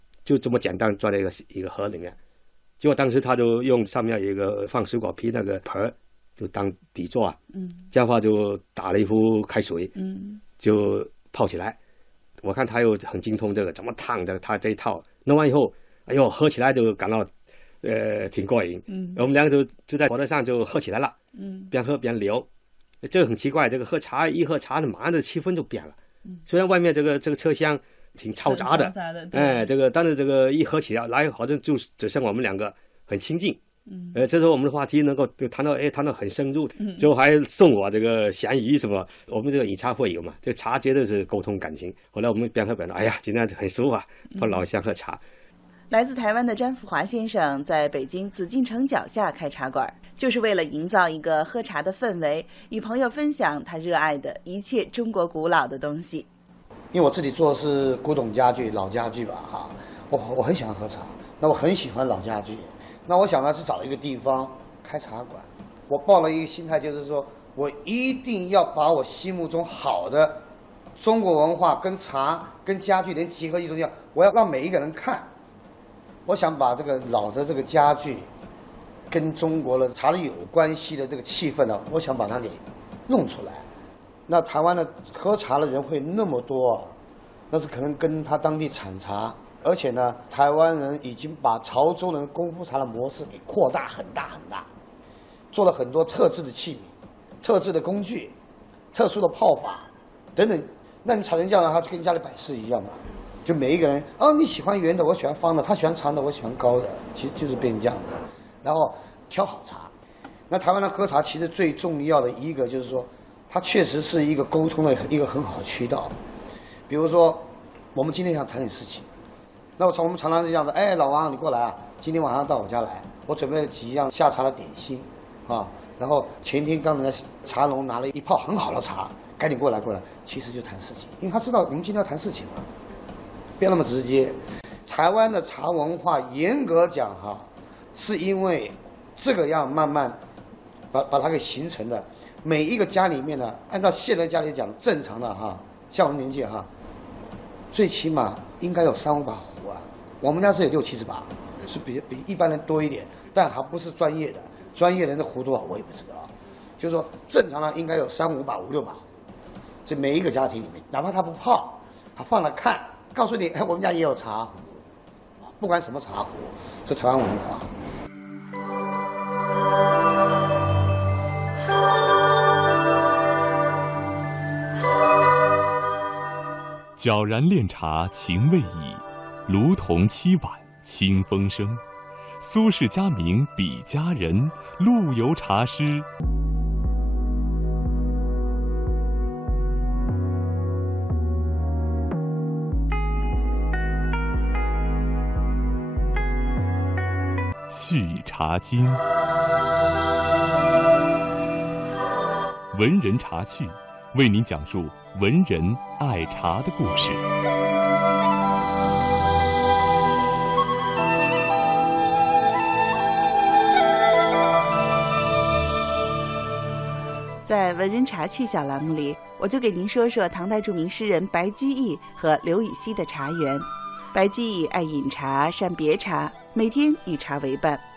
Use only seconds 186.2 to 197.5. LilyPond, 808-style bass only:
\new Staff \with { instrumentName = "808-style bass" } { \clef bass \time 4/4 \key gis \minor \tempo 4 = 148 gis,,4. gis,,2~ gis,,8 | gis,,2~ gis,,8 gis,,4 r8 | fis,,4. fis,2~ fis,8 | dis,2~ dis,8 dis4. |
gis,,4. gis,,2~ gis,,8 | gis,,2~ gis,,8 gis,,4 r8 | fis,,4. fis,2~ fis,8 | }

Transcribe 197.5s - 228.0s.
续茶经。文人茶趣，为您讲述文人爱茶的故事。在文人茶趣小栏目里。我就给您说说唐代著名诗人白居易和刘禹锡的茶园。白居易爱饮茶，善别茶，每天与茶为伴。